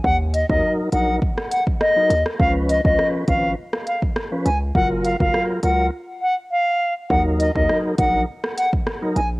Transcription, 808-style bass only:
\new Staff \with { instrumentName = "808-style bass" } { \clef bass \time 4/4 \key ees \minor \tempo 4 = 102 ees,8. ees,16 r8 bes,,8 r4. ees,16 r16 | des,8. des,16 r8 aes,,8 r4. des,8 | ges,,8. ges,,16 r8 des,8 r2 | ees,8. ees,16 r8 bes,,8 r4. bes,,8 | }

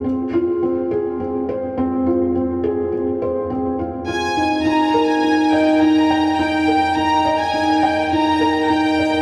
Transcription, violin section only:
\new Staff \with { instrumentName = "Violin section" } { \time 4/4 \key f \dorian \tempo 4 = 104 r1 | r2. aes''4 | bes''8. aes''8. g''8 bes''4 g''4 | bes''8. aes''8. g''8 bes''4 g''4 | }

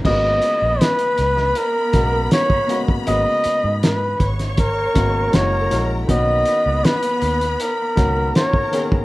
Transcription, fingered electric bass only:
\new Staff \with { instrumentName = "Fingered electric bass" } { \clef bass \time 4/4 \key gis \minor \tempo 4 = 80 gis,,8 r16 ais,,16 r8 cis,8 r8 b,,8 r4 | gis,,16 r8 gis,8. gis,,4 gis,,8 fis,,8 ais,,8 | b,,8 r16 cis,16 r8 dis,8 r8 cis,8 r4 | }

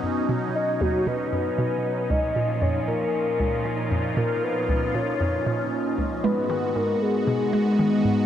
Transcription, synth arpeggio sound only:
\new Staff \with { instrumentName = "Synth arpeggio sound" } { \clef bass \time 4/4 \key bes \phrygian \tempo 4 = 116 fis,8 b,8 r8 dis,16 r16 b,16 r16 fis,8 b,8 r8 | des,16 r16 bes,16 r16 f,8 bes,8 r8 des,16 r16 bes,16 r16 f,8 | bes,8 r8 des,16 r16 bes,16 r16 f,8 bes,8 r8 des,16 r16 | aes16 r16 ees8 aes,8 r8 ces16 r16 aes16 r16 ees8 aes,8 | }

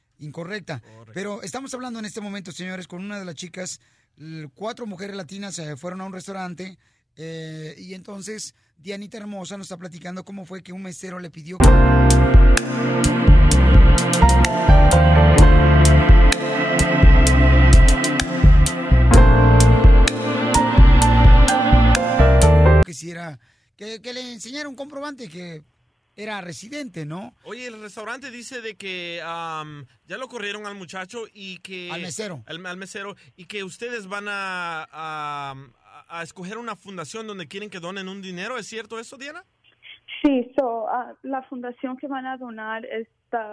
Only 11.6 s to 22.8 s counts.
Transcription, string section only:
\new Staff \with { instrumentName = "String section" } { \time 4/4 \key d \minor \tempo 4 = 64 << { <c bes d'>1 | <d c' e''>1 | <bes, c'>1 | } \\ { f1~ | f1 | d'1 | } >> }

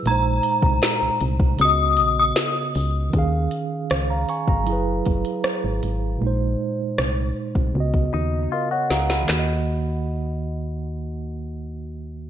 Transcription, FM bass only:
\new Staff \with { instrumentName = "FM bass" } { \clef bass \time 4/4 \key ees \minor \tempo 4 = 78 bes,,8 r16 c,16 r16 c,16 c,8 des,8 bes,,8 r8 des,8 | ees,8 r8 des,8 r16 aes,,16 ges,,8 ges,,16 r8 aes,,16 aes,,8 | bes,,8 r8 c,8 r16 c,16 des,8 ees,8 r8 des,8 | ees,1 | }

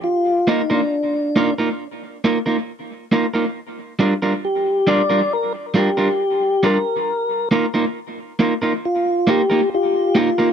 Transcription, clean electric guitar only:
\new Staff \with { instrumentName = "Clean electric guitar" } { \time 4/4 \key f \mixolydian \tempo 4 = 68 r8 <bes ees' f' bes'>16 <bes ees' f' bes'>16 r8 <bes ees' f' bes'>16 <bes ees' f' bes'>16 r8 <bes ees' f' bes'>16 <bes ees' f' bes'>16 r8 <bes ees' f' bes'>16 <bes ees' f' bes'>16 | r8 <g d' f' bes'>16 <g d' f' bes'>16 r8 <g d' f' bes'>16 <g d' f' bes'>16 r8 <g d' f' bes'>16 <g d' f' bes'>16 r8 <g d' f' bes'>16 r16 | r8 <bes ees' f' bes'>16 <bes ees' f' bes'>16 r8 <bes ees' f' bes'>16 <bes ees' f' bes'>16 r8 <bes ees' f' bes'>16 <bes ees' f' bes'>16 r8 <bes ees' f' bes'>16 <bes ees' f' bes'>16 | }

